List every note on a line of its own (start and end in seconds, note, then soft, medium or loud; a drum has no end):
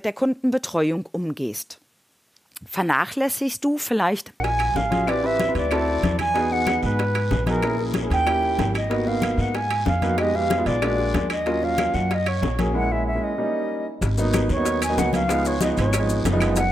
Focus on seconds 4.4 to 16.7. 4.40 4.72 A#1 medium
4.40 4.78 G#5 loud
4.40 high conga soft
4.44 high bongo medium
4.44 high timbale medium
4.44 long guiro medium
4.59 high bongo soft
4.59 high conga soft
4.59 high timbale medium
4.59 claves medium
4.75 5.50 A1 medium
4.75 5.10 F5 medium
4.75 high bongo soft
4.75 low bongo medium
4.75 high conga soft
4.75 low timbale medium
4.75 short guiro medium
4.90 5.02 C#4 medium
4.90 5.02 F4 medium
4.90 5.02 F#4 medium
4.90 5.03 G#4 medium
4.90 high bongo soft
4.90 high conga medium
4.90 high timbale medium
4.90 short guiro medium
5.06 5.18 C4 medium
5.06 5.18 E4 medium
5.06 5.19 G4 medium
5.06 5.19 B4 medium
5.06 5.28 D5 loud
5.06 high bongo medium
5.06 high conga soft
5.06 high timbale medium
5.06 long guiro medium
5.06 claves medium
5.23 5.40 C4 medium
5.23 5.40 E4 medium
5.23 5.40 G4 soft
5.23 5.41 B4 medium
5.23 5.57 E5 loud
5.23 high bongo soft
5.23 high conga soft
5.40 high bongo soft
5.40 high conga medium
5.40 high timbale medium
5.40 short guiro medium
5.47 5.64 C4 medium
5.47 5.64 E4 medium
5.47 5.65 G4 medium
5.47 5.65 B4 medium
5.55 6.00 D2 medium
5.55 6.16 D5 medium
5.55 high conga soft
5.55 high timbale medium
5.55 short guiro medium
5.71 6.16 C4 medium
5.71 6.16 E4 medium
5.71 6.17 F#4 medium
5.71 6.17 A4 medium
5.71 high bongo medium
5.71 high conga soft
5.71 high timbale medium
5.71 long guiro medium
5.71 claves medium
5.88 high bongo soft
5.88 high conga soft
6.03 6.77 E2 medium
6.03 high bongo soft
6.03 low bongo medium
6.03 high conga medium
6.03 high timbale medium
6.03 short guiro medium
6.19 6.54 G#5 loud
6.19 high bongo soft
6.19 high conga medium
6.19 high timbale medium
6.19 short guiro medium
6.19 claves medium
6.34 6.46 B3 medium
6.34 6.46 D#4 medium
6.34 6.46 F#4 medium
6.34 6.47 G#4 medium
6.34 high bongo medium
6.34 high conga soft
6.34 high timbale medium
6.34 long guiro medium
6.51 6.96 B3 medium
6.51 6.96 D#4 medium
6.51 6.96 G#4 medium
6.51 6.84 F#5 loud
6.51 high bongo soft
6.51 high conga soft
6.66 high bongo medium
6.66 high conga medium
6.66 high timbale medium
6.66 short guiro medium
6.66 claves medium
6.83 7.28 G#2 medium
6.83 7.44 B4 medium
6.83 high conga soft
6.83 short guiro medium
6.99 high bongo medium
6.99 high conga soft
6.99 high timbale medium
6.99 long guiro medium
7.14 high bongo soft
7.14 high conga soft
7.14 high timbale medium
7.14 claves medium
7.31 8.05 A#1 medium
7.31 high bongo soft
7.31 low bongo medium
7.31 high conga soft
7.31 low timbale medium
7.31 short guiro medium
7.46 7.58 B3 medium
7.46 7.58 D#4 medium
7.46 7.58 F#4 medium
7.46 7.59 G#4 medium
7.46 7.83 A#4 medium
7.46 high bongo soft
7.46 high conga medium
7.46 high timbale medium
7.46 short guiro medium
7.62 7.74 A#3 medium
7.62 7.74 C#4 medium
7.62 7.74 E4 medium
7.62 7.75 G#4 medium
7.62 high bongo medium
7.62 high conga soft
7.62 high timbale medium
7.62 long guiro medium
7.62 claves medium
7.78 7.95 A#3 medium
7.78 7.96 C#4 soft
7.78 7.96 G#4 medium
7.78 high bongo soft
7.78 high conga soft
7.94 high bongo soft
7.94 high conga medium
7.94 high timbale medium
7.94 short guiro medium
8.03 8.20 A#3 medium
8.03 8.20 C#4 medium
8.03 8.20 E4 medium
8.03 8.20 G#4 medium
8.10 8.55 D#2 loud
8.10 8.72 G5 loud
8.10 high conga soft
8.10 high timbale medium
8.10 short guiro medium
8.26 8.71 A#3 medium
8.26 8.72 C#4 medium
8.26 8.72 E4 medium
8.26 8.72 G4 medium
8.26 high bongo medium
8.26 high conga soft
8.26 high timbale medium
8.26 long guiro medium
8.26 claves medium
8.43 high bongo soft
8.43 high conga soft
8.58 9.33 G#1 medium
8.58 high bongo soft
8.58 low bongo medium
8.58 high conga medium
8.58 high timbale medium
8.58 low timbale medium
8.58 short guiro medium
8.75 9.09 D#5 medium
8.75 high bongo soft
8.75 high timbale medium
8.75 short guiro medium
8.75 claves medium
8.90 9.02 A#3 medium
8.90 9.02 B3 medium
8.90 9.02 D#4 medium
8.90 9.02 F#4 medium
8.90 high bongo medium
8.90 high conga soft
8.90 high timbale medium
8.90 long guiro medium
9.05 9.51 A#3 medium
9.05 9.51 B3 medium
9.05 9.51 D#4 medium
9.05 9.52 F#4 medium
9.05 9.43 F5 medium
9.05 high bongo soft
9.05 high conga soft
9.22 high bongo soft
9.22 high conga medium
9.22 high timbale medium
9.22 short guiro medium
9.22 claves medium
9.38 9.83 G#2 medium
9.38 9.57 F#5 medium
9.38 high conga soft
9.38 short guiro medium
9.54 9.87 G#5 medium
9.54 high bongo medium
9.54 high conga soft
9.54 high timbale medium
9.54 long guiro medium
9.70 high bongo soft
9.70 high conga soft
9.70 high timbale medium
9.70 claves medium
9.86 10.61 F2 medium
9.86 10.17 F5 medium
9.86 high bongo soft
9.86 low bongo medium
9.86 high conga soft
9.86 low timbale medium
9.86 short guiro medium
10.02 10.14 A#3 medium
10.02 10.14 B3 medium
10.02 10.14 D#4 medium
10.02 10.14 F#4 medium
10.02 high bongo soft
10.02 high conga medium
10.02 high timbale medium
10.02 short guiro medium
10.17 10.29 G#3 medium
10.17 10.29 B3 medium
10.17 10.29 D#4 medium
10.17 10.30 G4 medium
10.17 10.37 D#5 medium
10.17 high bongo medium
10.17 high conga soft
10.17 high timbale medium
10.17 long guiro medium
10.17 claves medium
10.33 10.51 G#3 medium
10.33 10.51 B3 medium
10.33 10.51 D#4 medium
10.33 10.52 G4 medium
10.33 10.68 F5 loud
10.33 high bongo soft
10.33 high conga soft
10.50 high bongo soft
10.50 high conga medium
10.50 high timbale medium
10.50 short guiro medium
10.57 10.75 G#3 medium
10.57 10.75 B3 medium
10.57 10.75 D#4 medium
10.57 10.75 F4 medium
10.66 11.11 A#1 medium
10.66 11.31 D5 medium
10.66 high conga soft
10.66 high timbale medium
10.66 short guiro medium
10.82 11.27 G#3 medium
10.82 11.27 A#3 medium
10.82 11.27 D4 medium
10.82 11.27 F#4 medium
10.82 high bongo medium
10.82 high conga soft
10.82 high timbale medium
10.82 long guiro medium
10.82 claves medium
10.98 high bongo soft
10.98 high conga soft
11.14 11.89 D#2 medium
11.14 high bongo soft
11.14 low bongo medium
11.14 high conga medium
11.14 high timbale medium
11.14 low timbale medium
11.14 short guiro medium
11.30 11.66 D#5 medium
11.30 high bongo soft
11.30 high timbale medium
11.30 short guiro medium
11.30 claves medium
11.46 11.57 F#3 medium
11.46 11.58 A#3 medium
11.46 11.58 C#4 medium
11.46 11.58 F4 medium
11.46 high bongo medium
11.46 high conga soft
11.46 high timbale medium
11.46 long guiro medium
11.62 12.07 F#3 medium
11.62 12.07 A#3 soft
11.62 12.07 C#4 medium
11.62 12.07 F4 medium
11.62 11.96 F5 loud
11.62 high bongo soft
11.62 high conga soft
11.78 high bongo medium
11.78 high conga medium
11.78 high timbale medium
11.78 short guiro medium
11.78 claves medium
11.94 12.39 F#2 medium
11.94 12.15 F#5 medium
11.94 high conga soft
11.94 short guiro medium
12.11 12.30 D#5 loud
12.11 high bongo medium
12.11 high conga soft
12.11 high timbale medium
12.11 long guiro medium
12.26 12.59 C#5 medium
12.26 high bongo soft
12.26 high conga soft
12.26 high timbale medium
12.26 claves medium
12.42 13.16 A#1 medium
12.42 high bongo soft
12.42 low bongo medium
12.42 high conga soft
12.42 low timbale medium
12.42 short guiro medium
12.58 12.69 F#3 medium
12.58 12.70 A#3 medium
12.58 12.70 C#4 medium
12.58 12.70 G#4 medium
12.58 high bongo soft
12.58 high conga medium
12.58 high timbale medium
12.58 short guiro medium
12.74 12.85 G#3 medium
12.74 12.85 A#3 medium
12.74 12.86 C#4 medium
12.74 12.86 E4 medium
12.74 12.93 F#5 medium
12.90 13.07 G#3 medium
12.90 13.07 A#3 medium
12.90 13.08 C#4 medium
12.90 13.08 E4 medium
12.90 13.07 E5 medium
13.07 13.25 E5 medium
13.15 13.31 G#3 medium
13.15 13.31 A#3 medium
13.15 13.31 C#4 medium
13.15 13.32 E4 medium
13.24 13.87 D#5 medium
13.38 13.83 G3 medium
13.38 13.83 A#3 medium
13.38 13.83 C#4 medium
13.38 13.83 D#4 medium
14.01 14.46 G#1 loud
14.01 high bongo medium
14.01 high conga soft
14.01 high timbale medium
14.01 long guiro medium
14.01 maracas medium
14.18 14.46 F#3 medium
14.18 14.46 A#3 medium
14.18 14.46 B3 medium
14.18 14.46 D#4 medium
14.18 high bongo soft
14.18 high conga soft
14.18 maracas medium
14.33 high bongo medium
14.33 high conga medium
14.33 high timbale medium
14.33 short guiro medium
14.33 claves medium
14.33 maracas medium
14.49 14.94 D#2 loud
14.49 14.80 C#5 medium
14.49 high conga soft
14.49 short guiro medium
14.49 maracas soft
14.56 14.79 F#3 medium
14.56 14.80 A#3 medium
14.56 14.80 B3 medium
14.56 14.80 D#4 medium
14.65 high bongo medium
14.65 high conga soft
14.65 high timbale medium
14.65 long guiro medium
14.65 maracas medium
14.81 15.00 G#5 loud
14.81 high bongo soft
14.81 high conga soft
14.81 high timbale loud
14.81 claves medium
14.81 maracas medium
14.89 15.17 F#3 medium
14.89 15.17 A#3 medium
14.89 15.17 B3 medium
14.89 15.17 D#4 medium
14.97 15.72 C#2 medium
14.97 15.14 F#5 medium
14.97 high bongo soft
14.97 low bongo medium
14.97 high conga soft
14.97 low timbale medium
14.97 short guiro medium
14.97 maracas medium
15.13 15.49 F5 loud
15.13 high bongo soft
15.13 high conga medium
15.13 high timbale medium
15.13 short guiro medium
15.13 maracas soft
15.28 15.51 F3 medium
15.28 15.51 G#3 medium
15.28 15.51 B3 medium
15.28 15.51 D#4 medium
15.28 high bongo medium
15.28 high conga soft
15.28 high timbale medium
15.28 long guiro medium
15.28 claves medium
15.28 maracas medium
15.44 15.62 C#5 medium
15.44 high bongo soft
15.44 high conga soft
15.44 maracas medium
15.59 15.88 F3 medium
15.59 15.89 G#3 medium
15.59 15.89 B3 medium
15.59 15.89 D#4 medium
15.59 high bongo medium
15.59 high conga medium
15.59 high timbale medium
15.59 short guiro medium
15.59 maracas medium
15.64 15.70 D#5 medium
15.77 16.22 G#1 loud
15.77 16.22 C#5 medium
15.77 high conga soft
15.77 high timbale medium
15.77 short guiro medium
15.77 maracas soft
15.93 high bongo medium
15.93 high conga soft
15.93 high timbale loud
15.93 long guiro medium
15.93 claves medium
15.93 maracas medium
15.99 16.23 F3 medium
15.99 16.23 G#3 medium
15.99 16.23 B3 medium
15.99 16.23 D#4 medium
16.09 high bongo soft
16.09 high conga soft
16.09 maracas medium
16.25 16.72 F#1 medium
16.25 high bongo soft
16.25 low bongo medium
16.25 high conga medium
16.25 high timbale medium
16.25 low timbale medium
16.25 short guiro medium
16.25 maracas medium
16.32 16.56 F3 medium
16.32 16.57 G#3 medium
16.32 16.57 B3 medium
16.32 16.57 D#4 medium
16.40 high bongo soft
16.40 high timbale medium
16.40 short guiro medium
16.40 claves medium
16.40 maracas soft
16.56 16.72 F#5 loud
16.56 high bongo medium
16.56 high conga soft
16.56 high timbale medium
16.56 long guiro medium
16.56 maracas medium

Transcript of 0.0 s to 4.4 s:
der Kundenbetreuung umgehst. Vernachlässigst du vielleicht